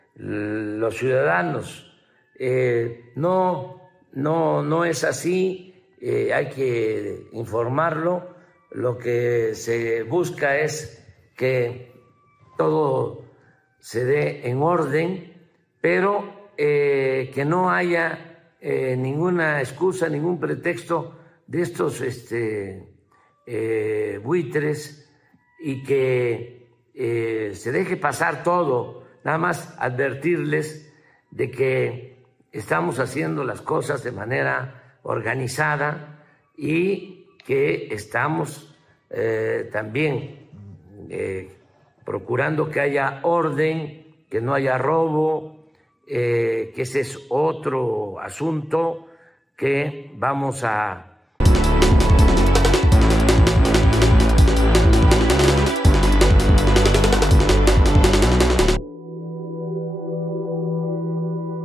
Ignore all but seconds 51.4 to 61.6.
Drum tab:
HH |o---o---o---o---o---o-x-o-o-o---|o---o-x-o---o---o-o---o-o---o-x-|o---o---o---o---o---o-ooo---o-x-|o---o-x-o---o---o---o-o-o-o-o-o-|
SD |--o-----o---o-----o-o---o-o-o---|--o-o---o---o---o-o---o-o---o---|--o-----o---o---o-o-o-ooo-o-o---|--o-o---o---o-----o-o-o-o-o-o-o-|
BD |o---------o---o-o-------------o-|o---------o---o-----o-----o-----|o---------o---o-----------------|o---------o---o-----------------|

HH |o---o---o---o---o-o-o---o---o-o-|--------------------------------|--------------------------------|
SD |--o-o---o---o---o-o-o-o-o-o-o-o-|--------------------------------|--------------------------------|
BD |o---------o---o-----------------|--------------------------------|--------------------------------|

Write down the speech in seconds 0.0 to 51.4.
los ciudadanos. Eh, no, no, no es así, eh, hay que informarlo. Lo que se busca es que todo se dé en orden, pero eh, que no haya ninguna excusa, ningún pretexto de estos este, buitres y que eh, se deje pasar todo, nada más advertirles de que estamos haciendo las cosas de manera organizada y que estamos eh, también eh, procurando que haya orden, que no haya robo, que ese es otro asunto que vamos a,